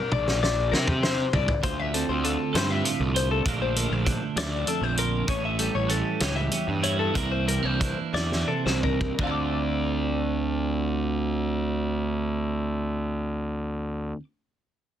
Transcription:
Already playing: A#4
0.12 A#1 D5, high tom
0.28 snare
0.43 D5, snare
0.72 C3 A#4, snare
0.87 G4, mid tom
1.03 C5, snare
1.33 C2 D5, floor tom
1.48 floor tom
1.63 D2 F4 C5, kick, closed hi-hat
1.80 E5
1.94 C4 A4, closed hi-hat
2.09 D2 C5
2.23 D3 F4 A4, closed hi-hat
2.53 G2 A4 C5, snare, closed hi-hat
2.71 E5
2.84 A2 F4, closed hi-hat
3.00 C2
3.15 C5, closed hi-hat
3.31 A4
3.45 A#1 A#2 D3 A3 D4 F4 A#4, kick, closed hi-hat
3.62 C5
3.76 A3 A#4, closed hi-hat
3.91 A#1 C5
4.05 D3 D4, kick, closed hi-hat
4.36 D2 E4 D5, snare, closed hi-hat
4.67 F2 D4 A4, closed hi-hat
4.81 A#1 C5
4.97 F4 A#4, closed hi-hat
5.28 A1 A2 C#4 C#5, kick, closed hi-hat
5.45 E5
5.59 G3 A4, closed hi-hat
5.75 A1 C#5
5.88 E3 C#4 A4, closed hi-hat
6.20 C#2 G4 C#5, snare, closed hi-hat
6.36 E5
6.51 E2 C#4, closed hi-hat
6.68 G2
6.83 E4 C#5, closed hi-hat
6.99 A4
7.14 C2 C3 E3 A#3 D4 E4 A#4, kick, closed hi-hat
7.32 C5
7.47 G3 A#4, closed hi-hat
7.63 C2 A#3 C5
7.79 E3 D4, kick, closed hi-hat
8.14 E2 E4 D5, snare
8.32 snare
8.47 C3 D4 A4
8.66 C2 C5, snare
8.83 A#4, floor tom
9.01 kick
9.18 D2 D3 D5, kick
9.23 C4 F4 A4 F5
9.27 A5
9.31 D6

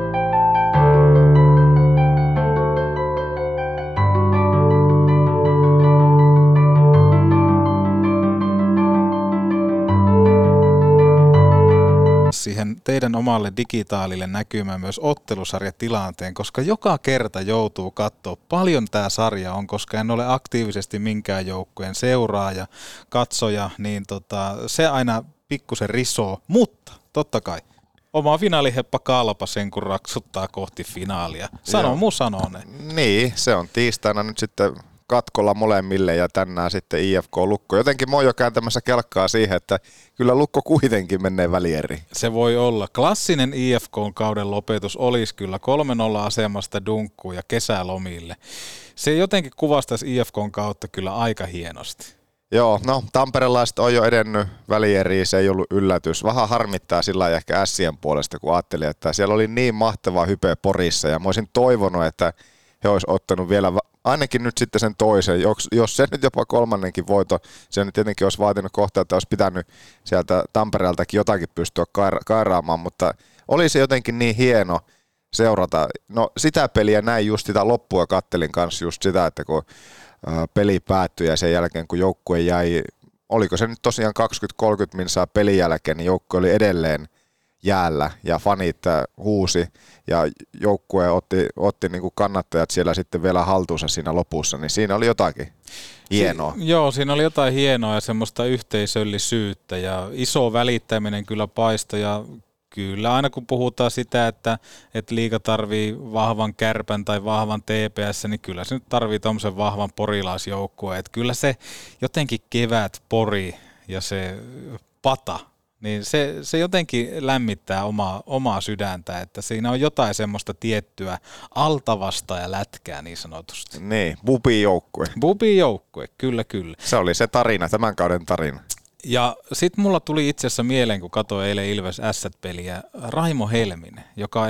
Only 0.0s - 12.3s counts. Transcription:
Already playing: A1 A2 E3 G4 B4 C5 E5 G5 B5
0.14 G5
0.33 A5
0.55 G5
0.73 D2 D3 C5
0.94 F#4
1.15 C5
1.35 B5
1.57 C5
1.76 F#5
1.97 G5
2.17 F#5
2.36 A3 C5
2.56 F#4
2.76 C5
2.96 B5
3.17 C5
3.37 F#5
3.57 G5
3.78 F#5
3.96 G2 B5
4.15 F#4
4.32 D4 D5 B5
4.52 D3
4.70 B5
4.89 F#4
5.07 D5 B5
5.26 D3
5.45 D3 B5
5.63 F#4
5.79 D4 D5
5.84 B5
5.99 D3
6.19 B5
6.36 F#4
6.55 D5 B5
6.75 D3
6.93 G2 C6
7.12 E4
7.31 D4 D5 C6
7.48 G3
7.66 C6
7.85 E4
8.03 D5 C6
8.22 G3
8.40 G3 C6
8.59 E4
8.76 D4 D5 C6
8.94 G3
9.12 C6
9.32 E4
9.50 D5 C6
9.68 G3
9.88 G2 B5
10.07 A4
10.25 B3 D5 B5
10.44 D3
10.62 B5
10.81 A4
10.98 D5 B5
11.17 D3
11.34 G2 B5
11.51 A4
11.68 B3 D5 B5
11.88 D3
12.06 B5
12.25 A4

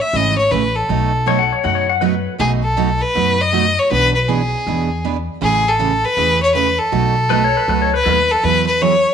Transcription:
0.01 E5
0.13 G#1 C#3 E3 A3 C#4 G#4 D#5
0.38 C#5
0.51 A1 C#3 E3 A3 C#4 G#4 B4
0.76 A4
0.89 B1 B2 F#3 A3 D#4 F#4
1.26 B2 F#3 A3 D#4 F#4 C#5
1.39 F#5
1.53 C#5
1.63 F#2 B2 F#3 A3 D#4 F#4 F#5
1.75 C#5
1.89 F#5
2.01 B2 F#3 A3 D#4 F#4 B4
2.38 B1 B2 F#3 A3 D#4 F#4 G#4
2.63 A4
2.77 B2 F#3 A3 D#4 F#4
3.02 B4
3.15 F#2 B2 F#3 A3 D#4 F#4
3.41 D#5
3.52 B2 F#3 A3 D#4 F#4
3.79 C#5
3.90 B1 B2 E3 B3 D4 G#4 B4
4.15 B4
4.28 B2 E3 B3 D4 G#4
4.67 E2 B2 E3 B3 D4 G#4
5.04 B2 E3 B3 D4 G#4
5.41 A1 C#3 E3 A3 C#4 G#4
5.68 A4
5.79 C#3 E3 A3 C#4 G#4
6.05 B4
6.17 E2 C#3 E3 A3 C#4 G#4
6.43 C#5
6.55 C#3 E3 A3 C#4 G#4 B4
6.79 A4
6.92 B1 B2 F#3 A3 D#4 F#4
7.30 B2 F#3 A3 D#4 F#4 B4
7.44 C#5
7.57 B4
7.68 C#2 B2 F#3 A3 D#4 F#4 B4
7.82 C#5
7.94 B4
8.05 D#2 B2 F#3 A3 D#4 F#4 B4
8.31 A4
8.43 E2 E3 F#3 B3 E4 G#4 B4
8.66 B4
8.81 E3 F#3 B3 E4 G#4 C#5

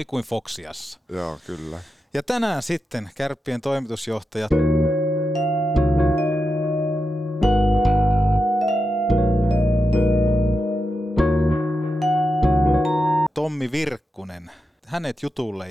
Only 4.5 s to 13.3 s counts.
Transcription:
4.50 D#2 D#3 D#4 F4 F#4 B4 C#5
4.59 C#5
5.35 F5
5.74 C#2 D#3 D#4 F4 F#4 C#5
5.96 D#3 D#4 F4 F#4 C#5
6.18 D#5
7.41 G#1 G#3 D#4 F#4 A#4 B4 F#5
7.85 G#1
8.61 E5
8.68 F5
9.09 A#1 G#3 D#4 F#4 A#4 B4
9.18 C#5
9.51 D#5
9.93 G#3 D#4 F#4 A#4 B4 D#5
11.17 D#2 D#3 D#4 F4 F#4 C#5
12.02 F#5
12.42 C#2 D#3 D#4 F4 F#4 C#5
12.65 D#3 D#4 F4 F#4 B4
12.74 C#5
12.85 A#5

